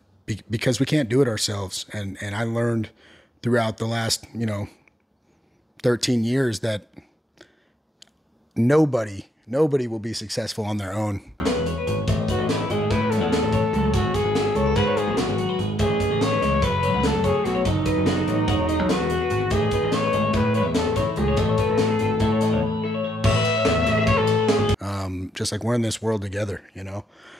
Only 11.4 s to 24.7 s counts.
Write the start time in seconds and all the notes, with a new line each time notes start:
Already playing: B1 E3 G#4 C#5
11.45 B3 B4, snare, closed hi-hat
11.56 E1
11.66 G#4 C#5, closed hi-hat
11.78 B4
11.87 G#1 C#5, closed hi-hat
12.08 A1 A2 C#5 E5, kick, closed hi-hat
12.19 D#5
12.28 D#4 F#4 B4, kick, closed hi-hat
12.39 A1 D#5
12.49 A3 E4, snare, closed hi-hat
12.61 B4
12.70 G#1 E4 G#4 D#5, closed hi-hat
12.82 E5
12.91 A2 E4 B4, kick, closed hi-hat
13.01 B4
13.10 E3 A4 C#5, snare, closed hi-hat
13.21 E2 F#5
13.31 D#3 A4, snare, closed hi-hat
13.43 A1
13.52 E3 C#5, kick, closed hi-hat
13.63 A4
13.73 C#2 F#3, closed hi-hat
13.84 C#5
13.94 G#1 G#3 E4 F#4 D#5, kick, closed hi-hat
14.05 C#5
14.14 F#4 G#4 B4, kick, snare, closed hi-hat
14.24 G#1
14.35 E4 F#4, snare, closed hi-hat
14.46 A4
14.55 C#2 E4 A4 C#5, closed hi-hat
14.66 F#4 B4
14.76 G#2 F#4 B4 F#5, kick, snare, closed hi-hat
14.87 C#5
14.97 G#3 G#4 D#5, closed hi-hat
15.07 B1 C#5
15.17 E3 F#4 B4, snare, closed hi-hat
15.28 G#1
15.38 F#3 G#4, closed hi-hat
15.49 B4
15.59 G#1 G#3, closed hi-hat
15.78 A1 A2 A3 C#4 G#4 E5, kick, closed hi-hat
15.90 D#5
15.99 C#3 B4, kick, closed hi-hat
16.11 A1 D#5
16.20 D#3 C#5, snare, closed hi-hat
16.31 B4
16.41 C#2 E3 D#5, snare, closed hi-hat
16.52 E5
16.62 F#1 F#3 A4 B4, kick, closed hi-hat
16.72 B4
16.83 E4 C#5, closed hi-hat
16.93 C#2 F#5
17.03 A3 A4, snare, closed hi-hat
17.15 F#1
17.24 F#4 G#4 C#5, kick, closed hi-hat
17.34 A4
17.45 B1 E4 F#4, snare, closed hi-hat
17.55 C#5
17.65 F#1 F#3 D#4 A4 D#5, kick, closed hi-hat
17.76 C#5
17.86 D#4 B4, kick, closed hi-hat
17.97 F#1
18.06 B3 F#4, snare, closed hi-hat
18.17 A4
18.27 A1 F#4 C#5, closed hi-hat
18.37 B4
18.47 E1 E3 C#5 F#5, kick, closed hi-hat
18.58 C#5
18.68 G#4 D#5, closed hi-hat
18.79 B1 C#5
18.89 B3 F#4 B4, snare, closed hi-hat
19.00 E1
19.10 B3 G#4, closed hi-hat
19.21 B4
19.30 G#1 B3, closed hi-hat
19.50 A1 A2 D#4 G#4 E5, kick, closed hi-hat
19.62 D#5
19.71 D#4 B4, kick, closed hi-hat
19.83 A1 D#5
19.92 A3 C#5, snare, closed hi-hat
20.04 B4
20.13 G#1 G#4 D#5, closed hi-hat
20.24 E5
20.33 A2 G#4 B4, kick, closed hi-hat
20.45 B4
20.54 E3 B4 C#5, closed hi-hat
20.65 E2 E5
20.74 A4, snare, closed hi-hat
20.86 A1
20.96 D#4 E4 C#5, kick, snare, closed hi-hat
21.07 A4
21.16 C#2 A2 D#4 G#4, closed hi-hat
21.28 C#5
21.37 A1 A2 E4 A4 D#5, kick, closed hi-hat
21.49 C#5
21.58 E4 B4, kick, closed hi-hat
21.70 A1
21.78 A3 F#4, snare, closed hi-hat
21.91 G#4
21.99 G#1 E4 B4, closed hi-hat
22.11 A4
22.20 A2 E4 E5, kick, closed hi-hat
22.32 C#5
22.41 E3 D#5, snare, closed hi-hat
22.53 E2 C#5
22.63 B4
22.84 E4 A4
22.94 C#5
23.04 A2 C#5
23.24 A1 C#5 E5, kick, crash
23.36 B4
23.45 ride
23.56 C#5
23.65 E2 E5, snare, ride
23.77 C#5
23.86 A1, snare, ride
23.97 G#4
24.06 C#5, kick, snare, ride
24.17 A1 A4
24.27 ride
24.39 B4
24.48 G#4 C#5, snare, ride
24.58 G#1 A4
24.69 kick, snare, ride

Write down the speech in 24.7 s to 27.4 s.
Um, just like we're in this world together, you know?